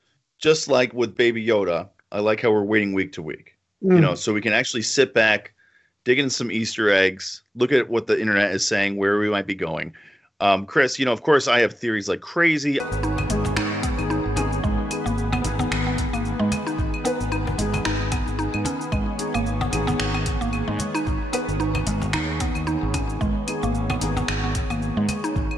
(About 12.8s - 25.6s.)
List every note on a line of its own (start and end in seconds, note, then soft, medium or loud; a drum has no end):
12.80 25.57 D#3 medium
12.80 12.95 B3 medium
12.80 25.57 B3 medium
12.80 12.96 D#4 medium
12.80 25.57 G#4 medium
12.80 12.96 B4 loud
12.80 14.63 C#5 medium
12.91 13.25 G#1 medium
12.91 shaker soft
13.03 13.12 D#4 loud
13.03 shaker soft
13.18 cajon bass medium
13.18 claves medium
13.28 13.58 G#1 medium
13.28 13.45 G#3 medium
13.28 13.95 B3 medium
13.28 13.96 D#4 medium
13.28 cajon slap soft
13.28 closed hi-hat medium
13.28 shaker medium
13.32 13.97 G#4 medium
13.45 cajon bass medium
13.45 cajon slap medium
13.45 shaker soft
13.57 13.93 G#2 medium
13.57 13.71 D#4 medium
13.57 finger snap medium
13.57 claves medium
13.57 shaker soft
13.83 13.98 B3 medium
13.83 kick loud
13.83 closed hi-hat medium
13.83 shaker medium
13.97 14.18 G#1 medium
13.97 14.34 B3 medium
13.97 14.34 D#4 medium
13.97 14.35 G#4 loud
13.97 claves medium
13.97 shaker soft
14.10 14.19 D#4 loud
14.10 shaker soft
14.26 14.59 G#1 medium
14.36 14.87 B3 medium
14.36 14.52 C#4 medium
14.36 14.88 D#4 medium
14.36 14.88 G#4 loud
14.36 cajon bass medium
14.36 closed hi-hat medium
14.36 claves medium
14.36 shaker medium
14.53 shaker soft
14.63 14.76 G#1 medium
14.63 14.78 G#3 loud
14.63 18.91 B4 medium
14.63 kick loud
14.63 shaker soft
14.89 15.03 B3 medium
14.89 15.04 D#4 medium
14.89 15.04 G#4 medium
14.89 closed hi-hat medium
14.89 claves medium
14.89 shaker medium
15.06 15.40 G#1 medium
15.06 15.31 A#3 loud
15.06 shaker soft
15.18 shaker soft
15.32 15.44 B3 loud
15.32 cajon bass medium
15.32 claves medium
15.42 15.66 G#1 medium
15.42 17.01 B3 medium
15.42 17.02 D#4 medium
15.42 17.03 G#4 medium
15.42 cajon slap soft
15.42 closed hi-hat medium
15.42 shaker medium
15.59 15.85 B3 loud
15.59 cajon bass medium
15.59 cajon slap medium
15.59 shaker soft
15.71 16.07 G#1 medium
15.71 finger snap medium
15.71 claves medium
15.71 shaker soft
15.87 16.12 B3 medium
15.98 kick loud
15.98 closed hi-hat medium
15.98 shaker medium
16.13 16.33 G#1 medium
16.13 16.39 A#3 medium
16.13 claves medium
16.13 shaker soft
16.25 shaker soft
16.39 16.49 G#2 medium
16.39 16.51 G#3 loud
16.52 cajon bass medium
16.52 closed hi-hat medium
16.52 claves medium
16.52 shaker medium
16.67 17.04 D#4 loud
16.67 shaker soft
16.78 16.90 G#1 medium
16.78 kick loud
16.78 shaker soft
16.94 claves medium
17.04 17.24 B3 medium
17.04 17.14 B3 loud
17.04 17.25 D#4 medium
17.04 17.25 B4 medium
17.04 closed hi-hat medium
17.04 shaker medium
17.21 17.54 G#1 medium
17.21 shaker soft
17.32 17.41 D#4 loud
17.32 claves medium
17.32 shaker soft
17.47 cajon bass medium
17.57 17.80 G#1 medium
17.57 17.73 G#3 medium
17.57 19.16 B3 medium
17.57 19.17 D#4 medium
17.57 cajon slap soft
17.57 closed hi-hat medium
17.57 shaker medium
17.61 19.18 G#4 medium
17.74 cajon bass medium
17.74 cajon slap medium
17.74 claves medium
17.74 shaker soft
17.85 18.22 G#1 medium
17.85 18.00 D#4 loud
17.85 finger snap medium
17.85 shaker soft
18.12 18.27 B3 medium
18.12 kick loud
18.12 closed hi-hat medium
18.12 claves medium
18.12 shaker medium
18.27 18.47 G#1 medium
18.27 shaker soft
18.39 18.48 D#4 loud
18.39 shaker soft
18.54 18.63 G#2 medium
18.54 claves medium
18.65 18.80 C#4 medium
18.65 cajon bass medium
18.65 closed hi-hat medium
18.65 shaker medium
18.81 shaker soft
18.92 19.04 G#1 loud
18.92 19.07 G#3 loud
18.92 23.20 C#5 medium
18.92 kick loud
18.92 claves medium
18.92 shaker soft
19.18 19.32 B3 medium
19.18 19.32 D#4 medium
19.18 19.33 G#4 medium
19.18 closed hi-hat medium
19.18 shaker medium
19.34 19.69 G#1 medium
19.34 19.60 A#3 loud
19.34 claves medium
19.34 shaker soft
19.46 shaker soft
19.61 19.72 B3 loud
19.61 cajon bass medium
19.70 19.94 G#1 medium
19.70 21.30 B3 medium
19.70 21.31 D#4 medium
19.70 21.32 G#4 medium
19.70 cajon slap soft
19.70 closed hi-hat medium
19.70 claves medium
19.70 shaker medium
19.87 20.13 B3 loud
19.87 cajon bass medium
19.87 cajon slap medium
19.87 shaker soft
20.00 20.36 G#1 medium
20.00 finger snap medium
20.00 shaker soft
20.14 20.40 B3 medium
20.14 claves medium
20.26 kick medium
20.26 closed hi-hat medium
20.26 shaker medium
20.41 20.61 G#1 medium
20.41 20.67 A#3 loud
20.41 shaker soft
20.53 claves medium
20.53 shaker soft
20.68 20.77 G#2 medium
20.68 20.79 G#3 medium
20.79 cajon bass medium
20.79 closed hi-hat medium
20.79 shaker medium
20.94 21.32 D#4 loud
20.94 claves medium
20.94 shaker soft
21.07 21.18 G#1 medium
21.07 kick loud
21.07 shaker soft
21.32 21.53 B3 medium
21.32 21.42 B3 loud
21.32 21.53 D#4 medium
21.32 21.53 B4 loud
21.32 cajon slap soft
21.32 closed hi-hat medium
21.32 claves medium
21.32 shaker medium
21.48 21.82 G#1 medium
21.48 cajon slap soft
21.48 shaker soft
21.60 21.69 D#4 medium
21.60 shaker soft
21.75 cajon bass medium
21.75 claves medium
21.87 22.15 G#1 medium
21.87 22.02 G#3 medium
21.87 cajon slap soft
21.87 closed hi-hat medium
21.87 shaker medium
22.02 cajon bass medium
22.02 cajon slap medium
22.02 shaker soft
22.13 22.50 D#2 medium
22.13 22.28 D#4 medium
22.13 finger snap medium
22.13 claves medium
22.13 shaker soft
22.40 22.55 B3 loud
22.40 kick medium
22.40 closed hi-hat medium
22.40 shaker medium
22.55 22.75 D#2 medium
22.55 claves medium
22.55 shaker soft
22.67 22.76 D#4 loud
22.67 shaker soft
22.83 23.17 G#1 medium
22.94 23.09 C#4 medium
22.94 cajon bass medium
22.94 kick medium
22.94 closed hi-hat medium
22.94 claves medium
22.94 shaker medium
23.09 shaker soft
23.21 23.33 G#1 medium
23.21 23.35 G#3 loud
23.21 25.57 C#5 medium
23.21 kick loud
23.21 shaker soft
23.47 23.60 B3 medium
23.47 23.61 D#4 medium
23.47 23.61 G#4 medium
23.47 closed hi-hat medium
23.47 claves medium
23.47 shaker medium
23.63 23.97 G#1 medium
23.63 23.88 A#3 medium
23.63 shaker soft
23.75 shaker soft
23.90 24.01 B3 loud
23.90 cajon bass loud
23.90 claves medium
23.99 24.23 G#1 medium
23.99 25.57 B3 medium
23.99 25.57 D#4 medium
23.99 cajon slap soft
23.99 closed hi-hat medium
23.99 shaker medium
24.03 25.57 G#4 medium
24.17 24.42 B3 loud
24.17 cajon bass medium
24.17 cajon slap medium
24.17 shaker soft
24.28 24.64 G#1 medium
24.28 finger snap medium
24.28 claves medium
24.28 shaker soft
24.44 24.69 B3 medium
24.55 kick loud
24.55 closed hi-hat medium
24.55 shaker medium
24.70 24.90 G#1 medium
24.70 24.96 A#3 medium
24.70 claves medium
24.70 shaker soft
24.82 shaker soft
24.97 25.06 G#2 medium
24.97 25.08 G#3 medium
25.09 cajon bass medium
25.09 closed hi-hat medium
25.09 claves medium
25.09 shaker medium
25.24 25.57 D#4 loud
25.24 shaker soft
25.36 25.47 G#1 loud
25.36 kick loud
25.36 shaker soft
25.51 claves medium